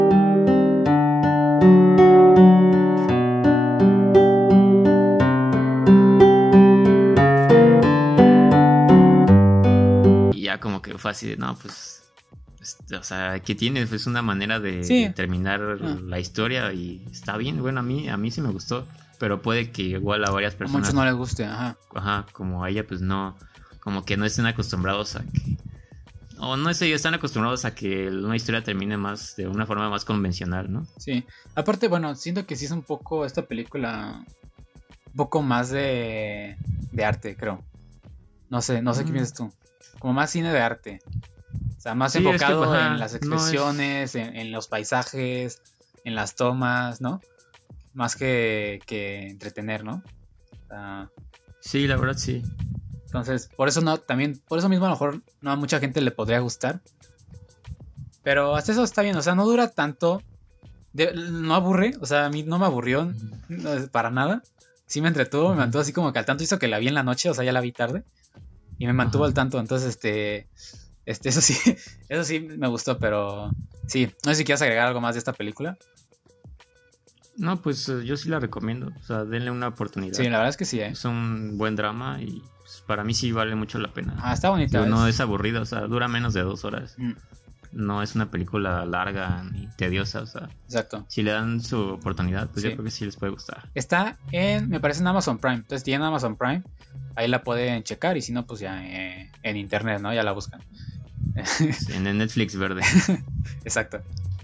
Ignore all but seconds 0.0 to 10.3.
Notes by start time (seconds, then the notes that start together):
Already playing: D#3 C4 G4
0.11 G3
0.47 C4
0.86 D3
1.23 D4
1.61 F#3
1.98 F#4
2.36 F#3
2.73 D4
3.09 B2
3.44 D4
3.80 G3
4.15 G4
4.50 G3
4.85 D4
5.20 C3
5.53 A3
5.86 G3
6.20 G4
6.52 G3
6.85 A3
7.17 C#3
7.49 E3 A#3
7.82 D3
8.17 G3 B3
8.51 D3
8.88 F#3 C4
9.27 G2
9.64 B3
10.04 G3